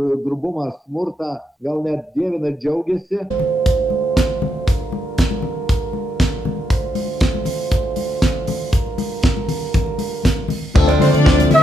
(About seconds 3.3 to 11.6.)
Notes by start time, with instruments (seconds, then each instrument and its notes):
Already playing: french horn section D2 D3 F4 C5
3.39 low conga
3.66 kick, closed hi-hat, muted conga
3.77 muted conga
3.90 high conga
4.17 kick, snare, closed hi-hat
4.30 muted conga
4.42 high conga, low conga
4.67 french horn section G2 A#4, kick, closed hi-hat, muted conga
4.80 muted conga
4.92 high conga
5.18 kick, snare, closed hi-hat, muted conga
5.31 muted conga, high conga
5.42 low conga
5.69 kick, closed hi-hat
5.93 high conga
6.20 kick, snare, closed hi-hat
6.33 muted conga
6.45 high conga, low conga
6.70 french horn section D2 C5, kick, closed hi-hat
6.83 muted conga
6.95 open hi-hat, high conga
7.20 kick, snare, closed hi-hat
7.34 high conga
7.45 open hi-hat, low conga
7.71 kick, closed hi-hat
7.83 muted conga
7.96 open hi-hat, high conga
8.22 kick, snare, closed hi-hat
8.47 open hi-hat, high conga, low conga
8.72 french horn section G2 D3 A#4, kick, closed hi-hat, muted conga
8.86 muted conga
8.98 open hi-hat, high conga
9.23 kick, snare, closed hi-hat
9.37 muted conga, high conga
9.48 open hi-hat, low conga
9.74 kick, closed hi-hat, muted conga, low conga
9.86 muted conga
9.98 open hi-hat, high conga
10.24 kick, snare, closed hi-hat, muted conga, high conga
10.36 muted conga
10.48 open hi-hat, high conga, low conga
10.74 fingered electric bass D2, french horn section D3 F3 A3 C4, tine electric piano F3 A3 C4 D4 A4, muted clean electric guitar stroke, kick, crash, muted conga
10.87 clean electric guitar F4 C5 D5, closed hi-hat, muted conga
11.00 fingered electric bass D3, string section C4 C5, clean electric guitar F4 C5 D5, open hi-hat, high conga
11.12 fingered electric bass D3, string section D4 D5, muted clean electric guitar stroke, closed hi-hat
11.24 fingered electric bass D2, clean electric guitar F4 C5 D5, kick, snare, muted conga
11.37 muted clean electric guitar stroke, closed hi-hat, muted conga, high conga
11.50 fingered electric bass D3, string section E4 E5, muted clean electric guitar stroke, open hi-hat, low conga
11.55 flugelhorn E5